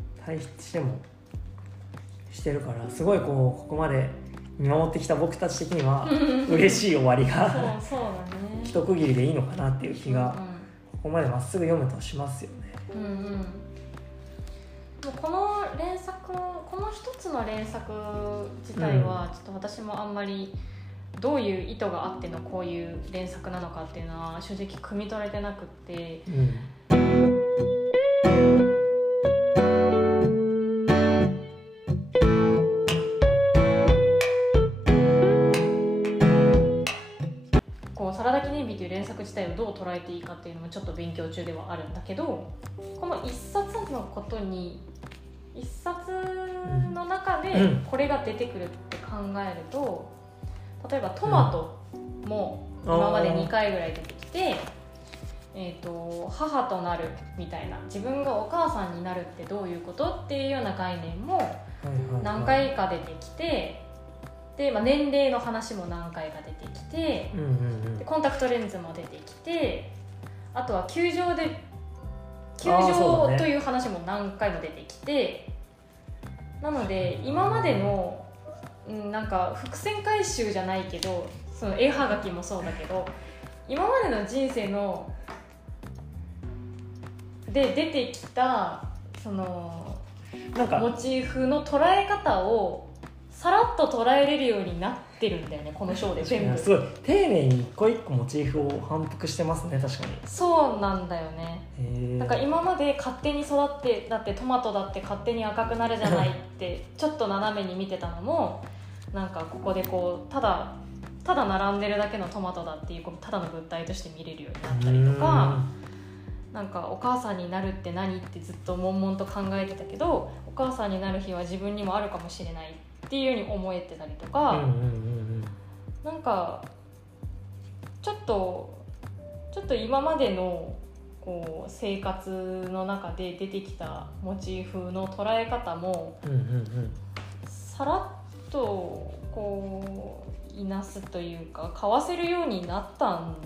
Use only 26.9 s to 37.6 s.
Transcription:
26.90 E2 B2 F#3 G#3 B3 E4 B4
27.23 E2 B2 F#3
27.57 E2 B2 F#3
27.94 C#5
28.23 E2 B2 F#3 G#3 B3 E4
28.40 B4
28.56 E2 B2 F#3 B4
29.23 E2 B2 F#3 C#5
29.55 F#2 F#3 A3 D4 F#4 B4
29.92 A4
30.21 F#2 C#3 F#3
30.88 F#2 F#3 A3 D4 F#4
31.21 F#2 C#3 F#3
31.87 F#2 C#3 F#3
32.15 B4
32.21 A2 E3 A3 C#4 E4 A4, kick
32.54 A2 E3
32.87 A2 E3, finger snap
33.22 C#5, kick
33.54 A2 E3 A3 C#4 E4, kick
33.86 A2 E3 B4, kick
34.21 finger snap
34.54 A2 E3 A4, kick
34.86 C#3 E3 G#3 B3 E4 G#4, kick
35.22 G#4
35.53 C#3 E3, finger snap
36.05 finger snap
36.20 C#3 E3 G#3 B3 E4
36.53 C#3 E3, kick
36.87 finger snap
37.20 C#3 E3
37.53 E2 B2 F#3 G#3 B3 E4 G#4, kick

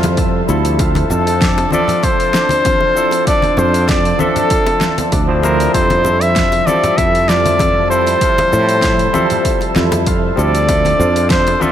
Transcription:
Already playing: F2 F3 G3 C4 E4 F4 A4 C5 E5 A5
0.03 open hi-hat, high bongo, high conga, cabasa
0.17 A4, kick, open hi-hat, cabasa
0.47 D2 G3 C4 E4 F4 A4, high bongo, cabasa
0.65 open hi-hat, cabasa
0.78 F3 C4 D4 F4 D5 E5, kick, open hi-hat, high bongo, cabasa
0.83 A4
0.95 open hi-hat, high conga
1.10 F2 A4, low conga, cabasa
1.27 open hi-hat, high bongo, cabasa
1.42 D4, kick, snare, open hi-hat, cabasa
1.58 open hi-hat, high bongo
1.71 F3 C4 D4 F4 A4 D5 E5, high conga, low conga, cabasa
1.88 open hi-hat, low conga, cabasa
2.03 A4 C5, kick, open hi-hat, high bongo, cabasa
2.20 open hi-hat
2.33 D4, snare, high bongo, cabasa
2.49 open hi-hat, high conga, cabasa
2.65 F4, kick, open hi-hat, low conga, cabasa
2.81 high bongo
2.95 F3 C4 D4 E4 A4, cabasa
3.11 open hi-hat, high bongo, cabasa
3.25 F3 C4 D4 D5 E5, kick, open hi-hat, cabasa
3.29 A4
3.42 open hi-hat, high conga
3.57 F2 F4 C5, high bongo, low conga, cabasa
3.74 open hi-hat, cabasa
3.89 A4 D5, kick, snare, open hi-hat, high bongo, cabasa
4.05 open hi-hat
4.18 F3 C4 D4 A4 E5, high conga, low conga, cabasa
4.36 open hi-hat, high bongo, low conga, cabasa
4.50 F4, kick, open hi-hat, cabasa
4.67 open hi-hat, high bongo
4.81 A4, snare, low conga, cabasa
4.98 open hi-hat, high conga, cabasa
5.12 D2 D4, kick, open hi-hat, high bongo, cabasa
5.27 F3 C4 D4 E4 C5
5.43 F3 C4 D4 E4 F4 A#4 C5, high bongo, cabasa
5.60 open hi-hat, cabasa
5.72 F2 F3 G3 C4 E4 A4 C5 E5 A5, kick, open hi-hat, high bongo, cabasa
5.77 A4
5.90 open hi-hat, high conga
6.04 E4, high bongo, low conga, cabasa
6.21 E5, open hi-hat, cabasa
6.35 F4, kick, snare, open hi-hat, cabasa
6.52 open hi-hat, high bongo
6.66 F3 G3 C4 A4 D5 E5, high conga, low conga, cabasa
6.84 open hi-hat, high bongo, low conga, cabasa
6.96 F2 E4 E5, kick, open hi-hat, cabasa
7.15 open hi-hat
7.28 F4 D5, snare, high bongo, cabasa
7.46 open hi-hat, high conga, cabasa
7.59 A4, kick, open hi-hat, high bongo, low conga, cabasa
7.89 G3 C4 E4 F4 A4 C5, cabasa
8.07 open hi-hat, high bongo, cabasa
8.18 G3 C4 F4 E5, kick, open hi-hat, cabasa
8.22 F3 A4
8.38 open hi-hat, high bongo, high conga
8.52 A2 A4, low conga, cabasa
8.69 open hi-hat, cabasa
8.82 E4, kick, snare, open hi-hat, high bongo, cabasa
8.99 open hi-hat
9.13 F3 G3 C4 F4 A4 E5, high bongo, high conga, low conga, cabasa
9.30 open hi-hat, low conga, cabasa
9.45 A4, kick, open hi-hat, cabasa
9.61 open hi-hat, high bongo
9.76 F2 E4, snare, low conga, cabasa
9.92 open hi-hat, high bongo, high conga, cabasa
10.06 F4, kick, open hi-hat, cabasa
10.36 D2 G3 C4 E4 F4 A4 D5, high bongo, cabasa
10.55 open hi-hat, cabasa
10.65 F3 C4 D4, kick, open hi-hat, high bongo
10.69 A4 D5 E5 A5, cabasa
10.85 open hi-hat, high conga
11.00 F2 F4, low conga, cabasa
11.16 open hi-hat, high bongo, cabasa
11.30 A4 C5, kick, snare, open hi-hat, cabasa
11.47 open hi-hat, high bongo
11.60 F3 C4 D4 F4 A4 E5, high conga, low conga, cabasa

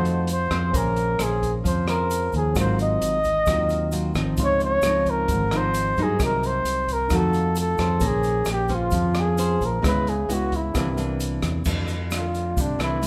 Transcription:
Already playing: F2 F3 A3 D#4 F#4 A4 C5 D#5 F#5
0.05 closed hi-hat, shaker
0.27 closed hi-hat, shaker
0.32 C5
0.51 F2 C#4 G#4 C5, kick, cross-stick, closed hi-hat, shaker
0.71 A#1 A#3 C#4 A#4, kick, closed hi-hat, shaker
0.76 A#4 C5 G#5
0.96 closed hi-hat, shaker
1.19 A#1 C#4 G#4 C5, cross-stick, closed hi-hat, shaker
1.23 G#4
1.42 kick, closed hi-hat, shaker
1.64 F2 F3 C5, kick, closed hi-hat, shaker
1.87 C#4 G#4 A#4 C5, cross-stick, closed hi-hat, shaker
2.11 closed hi-hat, shaker
2.32 D#2, kick, closed hi-hat, shaker
2.37 G#4
2.53 G#1 G#2 F#3 C4 F4 A#4, kick, cross-stick, closed hi-hat, shaker
2.59 C5 F5
2.79 D#5, closed hi-hat, shaker
3.02 G#1, closed hi-hat, shaker
3.24 kick, closed hi-hat, shaker
3.46 D#2 D#3 F#3 C4 F4, kick, cross-stick, closed hi-hat, shaker
3.69 closed hi-hat, shaker
3.92 F#3 C4 F4, closed hi-hat, shaker
4.14 G#1 F3 C4 D#4, kick, cross-stick, closed hi-hat, shaker
4.37 C#2 C#3 F4 C6, kick, closed hi-hat, shaker
4.42 C#5 D#5
4.60 closed hi-hat, shaker
4.65 C#5
4.82 C#2 F3 C4 D#4, cross-stick, closed hi-hat, shaker
5.06 kick, closed hi-hat, shaker
5.10 A#4
5.28 G#1 G#2, kick, closed hi-hat, shaker
5.51 F3 C4 D#4 F4 C5 F5, cross-stick, closed hi-hat, shaker
5.57 C5
5.74 closed hi-hat, shaker
5.97 G2 F#3 A#3 D#4, kick, closed hi-hat, shaker
6.03 G#4
6.17 C2 C3 C4 F#4 A#4, kick, cross-stick, closed hi-hat, shaker
6.23 A#4 D#5
6.43 C5, closed hi-hat, shaker
6.64 C2, closed hi-hat, shaker
6.88 kick, closed hi-hat, shaker
6.93 A#4
7.08 F2 F3 A3 D#4 F#4 A4, kick, cross-stick, closed hi-hat, shaker
7.12 D#4 F#4 A4 F5
7.33 closed hi-hat, shaker
7.55 closed hi-hat, shaker
7.60 A4
7.78 F2 C#4 G#4 C5, kick, cross-stick, closed hi-hat, shaker
7.98 A#1 A#3 C#4 A#4, kick, closed hi-hat, shaker
8.03 C5 G#5
8.07 G#4
8.23 closed hi-hat, shaker
8.45 A#1, cross-stick, closed hi-hat, shaker
8.52 G4
8.68 C#4 G#4 C5, kick, closed hi-hat, shaker
8.75 F4
8.91 F2 F3, kick, closed hi-hat, shaker
9.14 cross-stick, closed hi-hat, shaker
9.20 G#4
9.38 C#4 G#4 C5, closed hi-hat, shaker
9.61 A#1, kick, closed hi-hat, shaker
9.66 A#4
9.81 C#2 C#3 G#3 B3 C#4 E4 G#4 B4, kick, cross-stick, closed hi-hat, shaker
9.86 B4 E5
10.07 G#4, closed hi-hat, shaker
10.29 C#2 G#3 B3 E4, closed hi-hat, shaker
10.33 F#4
10.52 E4, kick, closed hi-hat, shaker
10.72 C2 C3 E3 A#3 D4 A#4 C5, kick, cross-stick, closed hi-hat, shaker
10.78 E5
10.97 E3 A#3 D4, closed hi-hat, shaker
11.20 closed hi-hat, shaker
11.42 E2, kick, cross-stick, closed hi-hat, shaker
11.65 F2 E3 A3 D4, kick, crash, shaker
11.88 closed hi-hat, shaker
12.11 A3 D4, cross-stick, closed hi-hat, shaker
12.16 F4
12.35 closed hi-hat, shaker
12.57 C2 C3, kick, closed hi-hat, shaker
12.61 D4
12.79 C2 E3 A3 D4 E4, cross-stick, closed hi-hat, shaker
13.01 E3 A3 D4, closed hi-hat, shaker

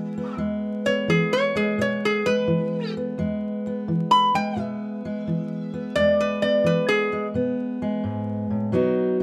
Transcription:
Already playing: E3 G#3 B3 E4
0.18 B3
0.37 E2 G#3
0.86 B3 C#5
1.08 E3 G#4
1.33 C#5
1.55 G#3 G#4
1.78 B2 B3 C#5
2.05 G#4
2.26 G#3 B4
2.48 E3
2.97 B3
3.18 E2 G#3
3.67 B3
3.88 E3
4.11 B5
4.34 G#3 G5
4.56 B2 B3 E5
5.05 G#3
5.27 E3
5.74 B3
5.95 E2 G#3 D5
6.20 B4
6.42 B3 D5
6.64 E3 B4
6.89 G#4
7.13 G#3
7.34 B2 B3
7.82 G#3
8.04 G#2
8.50 A2
8.72 B2 F#3 B3 D#4 F#4

